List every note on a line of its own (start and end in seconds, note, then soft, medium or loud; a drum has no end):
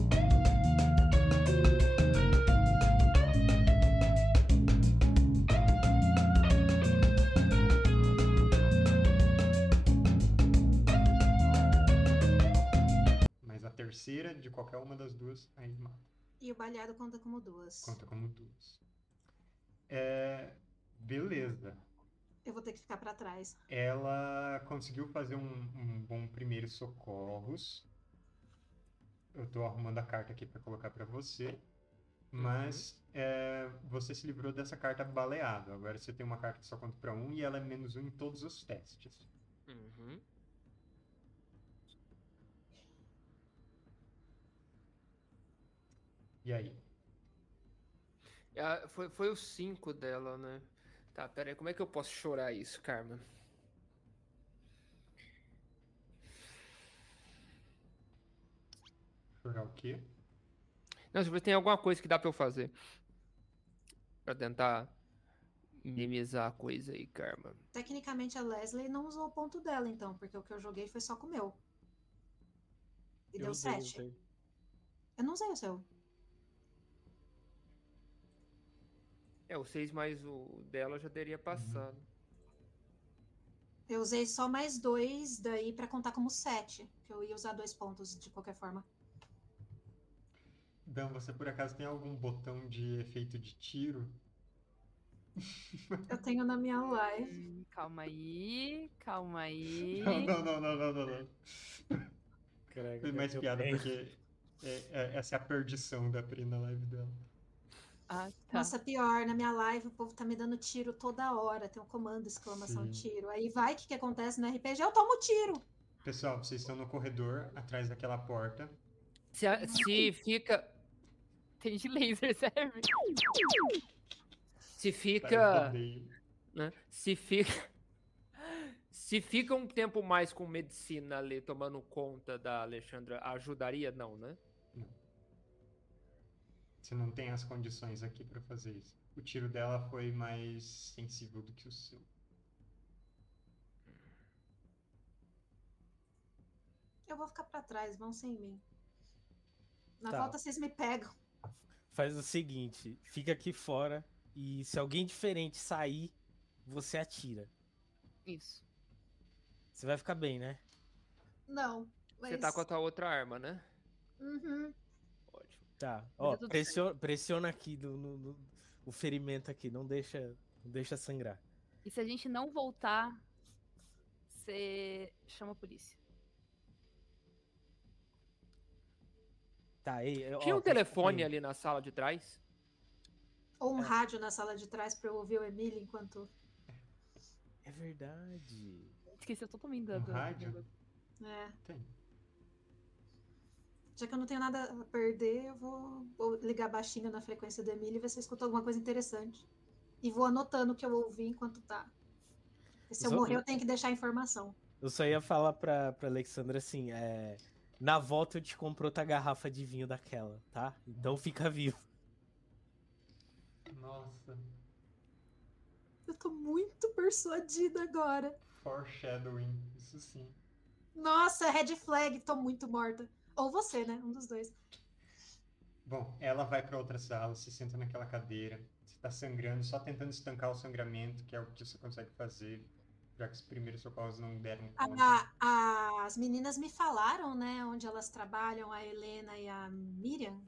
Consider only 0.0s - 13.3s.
0.00 0.13 A#1 medium
0.12 0.39 G#1 medium
0.12 0.95 C3 medium
0.12 0.95 F3 medium
0.12 0.95 A#3 medium
0.12 0.95 D#4 medium
0.12 1.09 F5 medium
0.12 cross-stick medium
0.12 closed hi-hat medium
0.30 kick medium
0.30 closed hi-hat soft
0.45 0.60 G#1 medium
0.45 kick medium
0.45 cross-stick medium
0.45 closed hi-hat medium
0.64 1.71 D#2 medium
0.64 closed hi-hat soft
0.79 cross-stick medium
0.79 closed hi-hat medium
0.97 kick medium
0.97 closed hi-hat soft
1.12 1.38 C3 medium
1.12 1.38 F3 medium
1.12 1.39 A#3 medium
1.12 1.39 D#4 medium
1.12 1.47 C#5 medium
1.12 kick medium
1.12 closed hi-hat medium
1.31 cross-stick medium
1.31 closed hi-hat soft
1.46 1.83 C3 medium
1.46 1.83 A#3 medium
1.46 1.83 F4 medium
1.46 1.84 F#4 medium
1.46 1.79 C5 medium
1.46 closed hi-hat medium
1.65 kick medium
1.65 cross-stick medium
1.80 2.15 C5 medium
1.80 kick medium
1.80 closed hi-hat medium
1.98 2.11 D#2 medium
1.98 2.35 C3 medium
1.98 2.34 F3 medium
1.98 2.35 A#3 medium
1.98 2.35 D#4 medium
1.98 cross-stick medium
1.98 closed hi-hat soft
2.14 2.29 F#1 medium
2.14 2.46 A#4 medium
2.14 closed hi-hat medium
2.33 kick medium
2.33 cross-stick medium
2.33 closed hi-hat soft
2.47 2.74 G#1 medium
2.47 3.08 C3 medium
2.47 3.08 F3 medium
2.47 3.09 A#3 medium
2.47 3.09 D#4 medium
2.47 3.11 F5 medium
2.47 kick medium
2.47 closed hi-hat medium
2.66 closed hi-hat soft
2.81 3.08 G#1 medium
2.81 cross-stick medium
2.81 closed hi-hat soft
2.99 kick medium
2.99 closed hi-hat soft
3.15 3.30 C#2 medium
3.15 3.69 D#5 medium
3.15 kick medium
3.15 cross-stick medium
3.15 closed hi-hat medium
3.33 4.40 G#1 medium
3.33 4.15 A#2 medium
3.33 4.15 D#3 medium
3.33 4.15 G#3 medium
3.33 4.15 C#4 medium
3.33 closed hi-hat soft
3.49 cross-stick medium
3.49 closed hi-hat soft
3.67 4.30 E5 medium
3.67 kick medium
3.67 closed hi-hat soft
3.82 kick medium
3.82 closed hi-hat medium
4.01 cross-stick medium
4.01 closed hi-hat soft
4.16 closed hi-hat medium
4.35 kick medium
4.35 cross-stick medium
4.35 closed hi-hat soft
4.49 4.85 A#2 medium
4.49 4.85 D#3 medium
4.49 4.86 G#3 medium
4.49 4.86 C#4 medium
4.49 kick medium
4.49 closed hi-hat medium
4.68 4.80 G#1 medium
4.68 cross-stick medium
4.82 4.97 A#1 medium
4.82 closed hi-hat medium
5.01 5.37 A#2 medium
5.01 5.38 D#3 medium
5.01 5.38 G#3 medium
5.01 5.38 C#4 loud
5.01 kick medium
5.01 cross-stick medium
5.01 closed hi-hat soft
5.16 5.31 C#2 medium
5.16 kick loud
5.16 closed hi-hat medium
5.35 5.49 F#1 medium
5.35 closed hi-hat soft
5.50 5.67 G#1 medium
5.50 5.75 A#2 medium
5.50 5.75 D#3 medium
5.50 5.75 G#3 medium
5.50 5.76 D#4 medium
5.50 6.47 F5 medium
5.50 cross-stick medium
5.50 closed hi-hat soft
5.68 5.82 A#1 medium
5.68 kick medium
5.68 closed hi-hat soft
5.83 5.99 A#1 medium
5.83 6.33 A#2 medium
5.83 6.33 D#3 medium
5.83 6.34 G#3 medium
5.83 6.34 C#4 medium
5.83 kick medium
5.83 cross-stick medium
5.83 closed hi-hat medium
6.02 7.08 F2 medium
6.02 closed hi-hat soft
6.17 cross-stick medium
6.17 closed hi-hat medium
6.35 kick medium
6.35 closed hi-hat soft
6.45 6.50 D#5 medium
6.50 6.76 A#2 medium
6.50 6.76 D#3 medium
6.50 6.76 G#3 medium
6.50 6.76 C#4 medium
6.50 6.82 C#5 medium
6.50 kick loud
6.50 closed hi-hat medium
6.69 cross-stick medium
6.69 closed hi-hat soft
6.83 7.20 A#2 medium
6.83 7.20 D#3 medium
6.83 7.20 G#3 medium
6.83 7.21 A#3 medium
6.83 7.53 C5 medium
6.83 closed hi-hat medium
7.03 kick medium
7.03 cross-stick medium
7.17 kick medium
7.17 closed hi-hat medium
7.36 7.48 F2 medium
7.36 7.72 A#2 medium
7.36 7.72 D#3 medium
7.36 7.72 G#3 medium
7.36 7.73 C#4 medium
7.36 cross-stick medium
7.36 closed hi-hat soft
7.51 7.66 G#1 medium
7.51 7.85 A#4 medium
7.51 closed hi-hat medium
7.70 kick medium
7.70 cross-stick medium
7.70 closed hi-hat soft
7.84 8.12 A#1 medium
7.84 8.45 A#2 medium
7.84 8.45 D#3 medium
7.84 8.45 G#3 medium
7.84 8.45 C4 medium
7.84 8.55 G#4 medium
7.84 kick loud
7.84 closed hi-hat medium
8.04 closed hi-hat soft
8.18 8.45 A#1 medium
8.18 cross-stick medium
8.18 closed hi-hat medium
8.37 kick medium
8.37 closed hi-hat soft
8.52 8.67 A#1 medium
8.52 9.06 C5 medium
8.52 kick medium
8.52 cross-stick medium
8.52 closed hi-hat medium
8.70 9.77 F2 medium
8.70 9.52 A#2 medium
8.70 9.52 D#3 medium
8.70 9.52 G#3 medium
8.70 9.52 A#3 medium
8.70 closed hi-hat soft
8.86 cross-stick medium
8.86 closed hi-hat soft
9.05 9.68 C#5 medium
9.05 kick medium
9.05 closed hi-hat soft
9.20 kick medium
9.20 closed hi-hat medium
9.39 cross-stick medium
9.39 closed hi-hat soft
9.53 closed hi-hat medium
9.72 kick medium
9.72 cross-stick medium
9.72 closed hi-hat soft
9.86 10.22 A#2 medium
9.86 10.22 D#3 medium
9.86 10.22 G#3 medium
9.86 10.23 C#4 loud
9.86 kick medium
9.86 closed hi-hat medium
10.05 10.17 F2 medium
10.05 cross-stick medium
10.20 10.35 G#1 medium
10.20 closed hi-hat medium
10.39 10.74 A#2 medium
10.39 10.74 D#3 medium
10.39 10.74 G#3 medium
10.39 10.75 C#4 loud
10.39 kick medium
10.39 cross-stick medium
10.39 closed hi-hat soft
10.54 10.88 A#1 medium
10.54 kick medium
10.54 closed hi-hat medium
10.73 closed hi-hat soft
10.87 11.14 G#1 medium
10.87 11.69 A#2 medium
10.87 11.69 D#3 medium
10.87 11.69 G#3 medium
10.87 11.70 C4 medium
10.87 11.85 F5 loud
10.87 cross-stick medium
10.87 closed hi-hat medium
11.06 kick medium
11.06 closed hi-hat soft
11.20 11.35 G#1 medium
11.20 kick medium
11.20 cross-stick medium
11.20 closed hi-hat medium
11.39 12.45 D#2 medium
11.39 closed hi-hat soft
11.54 cross-stick medium
11.54 closed hi-hat medium
11.72 kick medium
11.72 closed hi-hat soft
11.87 12.12 A#2 medium
11.87 12.12 D#3 medium
11.87 12.12 G#3 medium
11.87 12.12 C4 medium
11.87 12.22 C#5 medium
11.87 kick medium
11.87 closed hi-hat medium
12.06 cross-stick medium
12.06 closed hi-hat soft
12.21 12.57 A#2 medium
12.21 12.57 D#3 medium
12.21 12.57 G#3 medium
12.21 12.57 D#4 medium
12.21 12.41 C5 medium
12.21 closed hi-hat medium
12.39 13.08 F5 loud
12.39 kick medium
12.39 cross-stick medium
12.55 kick medium
12.55 closed hi-hat medium
12.73 12.85 D#2 medium
12.73 13.09 A#2 medium
12.73 13.08 D#3 medium
12.73 13.09 G#3 medium
12.73 13.09 C4 medium
12.73 cross-stick medium
12.73 closed hi-hat soft
12.88 13.03 F#1 medium
12.88 closed hi-hat medium
13.06 13.26 D#5 medium
13.06 kick medium
13.06 cross-stick medium
13.06 closed hi-hat soft
13.22 13.26 G#1 medium
13.22 13.26 A#2 medium
13.22 13.26 D#3 medium
13.22 13.26 G#3 medium
13.22 13.26 C4 medium
13.22 kick loud
13.22 closed hi-hat medium